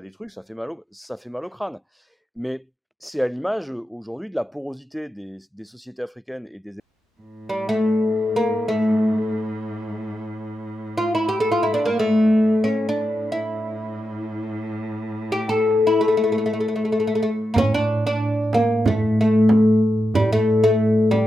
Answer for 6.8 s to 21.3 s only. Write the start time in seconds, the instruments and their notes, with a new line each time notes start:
7.20 cello A2
7.49 oud G3
7.69 oud A3
8.36 oud A#3
8.68 oud A3
10.98 oud F4
11.15 oud E4
11.29 oud G4
11.40 oud A4
11.52 oud F4
11.63 oud E4
11.74 oud D4
11.85 oud A#3
11.99 oud A3
12.38 cello A2
12.64 oud C#4
12.89 oud D4
13.32 oud E4
15.32 oud G4
15.49 oud A4
15.87 oud E4
16.01 oud A3
16.08 oud A3
16.17 oud A3
16.24 oud A3
16.32 oud A3
16.38 oud A3
16.46 oud A3
16.53 oud A3
16.60 oud A3
16.68 oud A3
16.76 oud A3
16.85 oud A3
16.92 oud A3
17.00 oud A3
17.07 oud A3
17.15 oud A3
17.23 oud A3
17.54 tine electric piano A2, oud A#3, frame drum, darbuka dum
17.58 oud C#4
17.74 oud D4
17.89 darbuka ka
18.07 oud D4
18.53 oud A#3, darbuka tek, frame drum
18.85 tine electric piano A2, oud A3, darbuka dum, frame drum
19.18 oud A3, darbuka ka
19.49 darbuka tek, frame drum
19.82 darbuka ka
19.98 darbuka ka
20.14 tine electric piano A2, oud G3, darbuka dum, frame drum
20.33 oud A3
20.64 oud A3
21.11 oud G3, frame drum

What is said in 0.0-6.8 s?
des trucs, ça fait mal au, ça fait mal au crâne. Mais c'est à l'image euh, aujourd'hui de la porosité des, des sociétés africaines et des